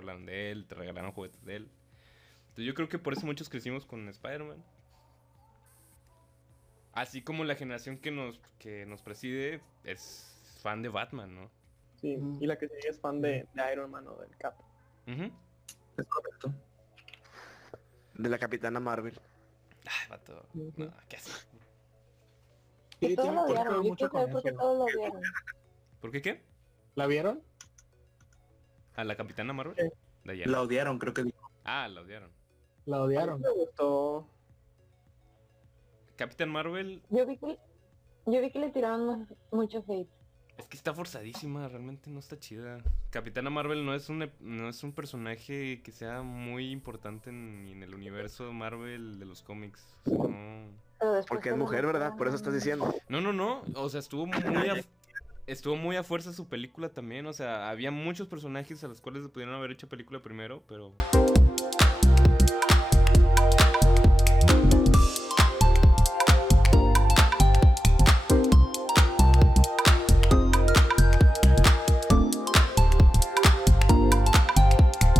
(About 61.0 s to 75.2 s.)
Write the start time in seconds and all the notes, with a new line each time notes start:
Already playing: G4 C5 F5 A5
61.13 C4 D#4 F4 G4 A#4 C5, kick, open hi-hat
61.28 G5, closed hi-hat
61.36 C2, kick, closed hi-hat
61.45 A#4
61.58 open hi-hat
61.72 D#5, closed hi-hat
61.80 kick, clap, closed hi-hat
62.03 C2, open hi-hat
62.17 finger snap, closed hi-hat
62.25 kick
62.40 C2, closed hi-hat
62.48 open hi-hat
62.62 closed hi-hat, high woodblock
62.70 kick, clap, closed hi-hat
62.92 F1, kick, open hi-hat
63.07 finger snap
63.15 kick, closed hi-hat
63.37 open hi-hat, high woodblock
63.52 closed hi-hat
63.59 kick, clap, closed hi-hat
63.74 high woodblock
63.82 F1, open hi-hat
63.97 finger snap, closed hi-hat
64.04 F1, kick
64.19 open hi-hat
64.27 finger snap, open hi-hat
64.41 F2, closed hi-hat
64.49 C4 D#4 F4 G#4 C5, kick, clap, closed hi-hat
64.64 F1
64.71 C4 D#4 F4 G#4 D5, kick, open hi-hat
64.86 F1, closed hi-hat
64.94 D1 G4 D6, kick, closed hi-hat, crash
64.99 C5
65.16 open hi-hat
65.31 C6, closed hi-hat
65.37 F5, kick, clap, closed hi-hat
65.54 A5
65.61 D1 A5, open hi-hat
65.76 finger snap, closed hi-hat
65.83 kick
65.98 D1, closed hi-hat
66.06 open hi-hat
66.20 closed hi-hat, high woodblock
66.28 kick, clap, closed hi-hat
66.50 G1, kick, open hi-hat
66.65 finger snap
66.73 A#3 D4 F4 G4 A#4 A#5, kick, closed hi-hat
66.95 open hi-hat, high woodblock
67.10 A5, closed hi-hat
67.18 kick, clap, closed hi-hat
67.32 high woodblock
67.40 G1 G5, open hi-hat
67.55 finger snap, closed hi-hat
67.62 kick
67.77 open hi-hat
67.85 D1, finger snap, open hi-hat
67.99 G1, closed hi-hat
68.07 kick, clap, closed hi-hat
68.30 C4 D#4 F4 G4 A#4 C5, kick, open hi-hat
68.44 A#4 G5, closed hi-hat
68.52 C2 C6, kick, closed hi-hat
68.74 D#5, open hi-hat
68.89 A#5, closed hi-hat
68.97 kick, clap, closed hi-hat
69.19 C2 A5, open hi-hat
69.34 finger snap, closed hi-hat
69.42 kick
69.56 C2, closed hi-hat
69.64 open hi-hat
69.79 closed hi-hat, high woodblock
69.86 kick, clap, closed hi-hat
70.09 F1, kick, open hi-hat
70.23 finger snap
70.31 C4 D#4 F4 G#4 C5 D#6, kick, closed hi-hat
70.53 open hi-hat, high woodblock
70.63 G#5
70.68 F6, closed hi-hat
70.76 kick, clap, closed hi-hat
70.90 high woodblock
70.98 F1 G6, open hi-hat
71.13 finger snap, closed hi-hat
71.21 kick
71.35 open hi-hat
71.43 C2, finger snap, open hi-hat
71.58 F1, closed hi-hat
71.65 kick, clap, closed hi-hat
71.88 kick, open hi-hat
72.03 closed hi-hat
72.10 D1 A3 C4 D4 F4 G4 A4 D6, kick, closed hi-hat
72.17 C5
72.33 open hi-hat
72.47 C6, closed hi-hat
72.55 kick, clap, closed hi-hat
72.68 F5 A5
72.77 D1 A5, open hi-hat
72.92 finger snap, closed hi-hat
73.00 kick
73.14 D1, closed hi-hat
73.22 open hi-hat
73.37 closed hi-hat, high woodblock
73.45 kick, clap, closed hi-hat
73.67 G1, kick, open hi-hat
73.82 finger snap
73.89 A#3 D4 F4 G4 A#4 A#5, kick, closed hi-hat
74.12 open hi-hat, high woodblock
74.26 A5, closed hi-hat
74.34 kick, clap, closed hi-hat
74.49 high woodblock
74.56 G1 G5, open hi-hat
74.71 finger snap, closed hi-hat
74.79 kick
74.94 open hi-hat
75.01 D1, finger snap, open hi-hat
75.16 G1, closed hi-hat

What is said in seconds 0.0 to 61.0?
hablaran de él, te regalaron juguetes de él. Entonces yo creo que por eso muchos crecimos con Spider-Man. Así como la generación que nos, que nos preside es fan de Batman, ¿no? Sí, Mm. y la que sigue es fan de, de Iron Man o del Cap. Ujú. Es correcto. De la Capitana Marvel. Ay, vato. No, ¿qué hace? Que Sí, todos lo odiaron, yo mucho quiero saber por qué todos lo odiaron. ¿Por qué qué? ¿La vieron? ¿A la Capitana Marvel? Sí. Diana. La odiaron, creo que dijo. Ah, la odiaron. La A mí odiaron. me gustó. Capitán Marvel Yo vi que, yo vi que le tiraban mu- mucho hate. Es que está forzadísima, realmente no está chida. Capitana Marvel no es un, no es un personaje que sea muy importante en, en el universo Marvel de los cómics. O sea, no... Pero después Porque es mujer, ¿verdad? Por eso estás diciendo. No, no, no. O sea, estuvo muy a, estuvo muy a fuerza su película también. O sea, había muchos personajes a los cuales le pudieron haber hecho película primero, pero